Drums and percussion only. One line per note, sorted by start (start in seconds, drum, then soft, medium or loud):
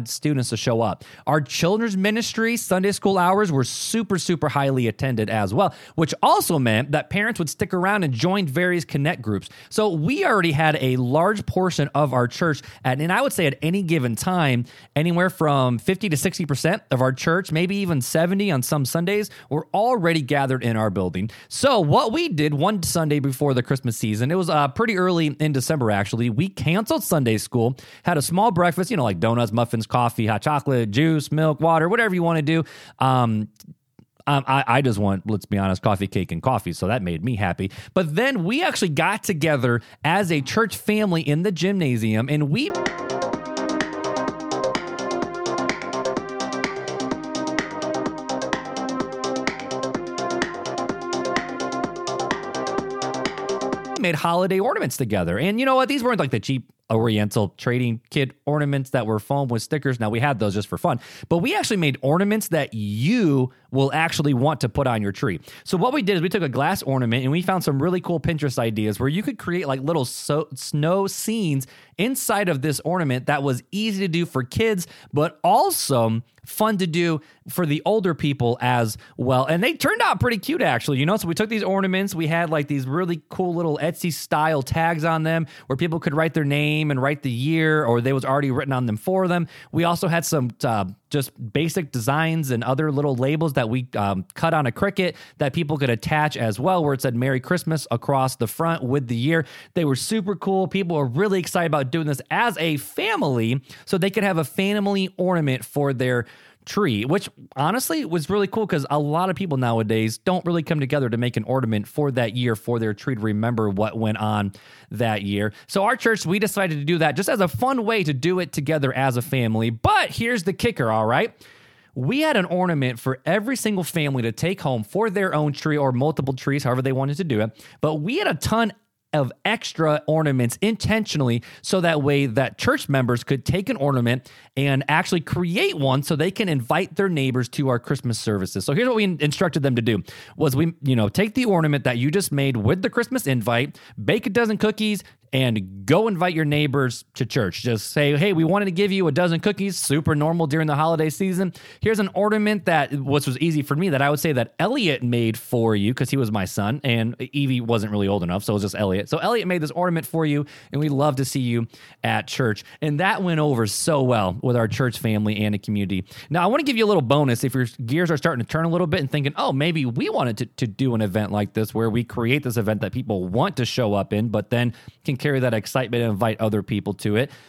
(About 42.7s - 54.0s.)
42.75 closed hi-hat medium
42.86 finger snap loud
42.86 kick loud
42.86 closed hi-hat medium
42.98 closed hi-hat soft
43.10 open hi-hat medium
43.22 closed hi-hat medium
43.33 kick loud
43.33 closed hi-hat medium
43.46 closed hi-hat soft
43.57 open hi-hat loud
43.69 closed hi-hat medium
43.81 finger snap loud
43.81 kick loud
43.81 closed hi-hat medium
43.93 closed hi-hat soft
44.04 open hi-hat medium
44.16 closed hi-hat medium
44.28 kick loud
44.28 closed hi-hat medium
44.40 closed hi-hat soft
44.51 open hi-hat loud
44.64 closed hi-hat medium
44.75 finger snap loud
44.75 kick loud
44.75 closed hi-hat medium
44.87 closed hi-hat soft
44.99 open hi-hat medium
45.11 closed hi-hat medium
45.22 kick loud
45.22 closed hi-hat medium
45.35 closed hi-hat soft
45.46 open hi-hat loud
45.58 closed hi-hat medium
45.69 finger snap loud
45.69 kick loud
45.69 closed hi-hat medium
45.82 finger snap soft
45.82 closed hi-hat soft
45.93 open hi-hat medium
46.05 closed hi-hat medium
46.17 kick loud
46.17 closed hi-hat medium
46.29 closed hi-hat soft
46.40 open hi-hat loud
46.53 closed hi-hat medium
46.64 finger snap loud
46.64 kick loud
46.64 closed hi-hat medium
46.76 closed hi-hat soft
46.88 open hi-hat medium
47.00 closed hi-hat medium
47.11 kick loud
47.11 closed hi-hat medium
47.23 closed hi-hat soft
47.35 open hi-hat loud
47.47 closed hi-hat medium
47.58 finger snap loud
47.58 kick loud
47.58 closed hi-hat medium
47.71 closed hi-hat soft
47.82 open hi-hat medium
47.94 closed hi-hat medium
48.06 kick loud
48.06 closed hi-hat medium
48.18 closed hi-hat soft
48.29 open hi-hat loud
48.42 closed hi-hat medium
48.53 finger snap loud
48.53 kick loud
48.53 closed hi-hat medium
48.65 closed hi-hat soft
48.77 open hi-hat medium
48.89 closed hi-hat medium
49.00 kick loud
49.00 closed hi-hat medium
49.12 closed hi-hat soft
49.24 open hi-hat loud
49.36 closed hi-hat medium
49.47 finger snap loud
49.47 kick loud
49.47 closed hi-hat medium
49.60 finger snap soft
49.60 closed hi-hat soft
49.71 open hi-hat loud
49.83 closed hi-hat medium
49.95 kick loud
49.95 closed hi-hat medium
50.07 closed hi-hat soft
50.18 open hi-hat loud
50.30 closed hi-hat medium
50.42 finger snap loud
50.42 kick loud
50.42 closed hi-hat medium
50.54 closed hi-hat soft
50.65 open hi-hat loud
50.78 closed hi-hat medium
50.89 kick loud
50.89 closed hi-hat medium
51.01 closed hi-hat soft
51.13 open hi-hat loud
51.25 closed hi-hat medium
51.36 finger snap loud
51.36 kick loud
51.36 closed hi-hat medium
51.49 closed hi-hat soft
51.60 open hi-hat loud
51.72 closed hi-hat medium
51.84 kick loud
51.84 closed hi-hat medium
51.96 closed hi-hat soft
52.07 open hi-hat loud
52.19 closed hi-hat medium
52.31 finger snap loud
52.31 kick loud
52.31 closed hi-hat medium
52.43 closed hi-hat soft
52.55 open hi-hat loud
52.67 closed hi-hat medium
52.78 kick loud
52.78 closed hi-hat medium
52.90 closed hi-hat soft
53.02 open hi-hat loud
53.14 closed hi-hat medium
53.25 finger snap loud
53.25 kick loud
53.25 closed hi-hat medium
53.38 finger snap soft
53.38 closed hi-hat soft
53.49 open hi-hat loud
53.61 closed hi-hat medium
53.73 kick loud
53.73 closed hi-hat medium
53.85 closed hi-hat soft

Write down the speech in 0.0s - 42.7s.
of students to show up. Our children's ministry sunday school hours were super super highly attended as well, which also meant that parents would stick around and join various connect groups. So we already had a large portion of our church, at, and I would say at any given time, anywhere from 50 to 60% of our church, maybe even 70 on some Sundays, were already gathered in our building. So what we did one Sunday before the Christmas season, it was uh, pretty early in December actually, we canceled Sunday school, had a small breakfast, you know, like donuts, muffins, coffee, hot chocolate, juice, milk, water, whatever you want to do. Um, um, I, I just want, let's be honest, coffee, cake, and coffee. So that made me happy. But then we actually got together as a church family in the gymnasium and we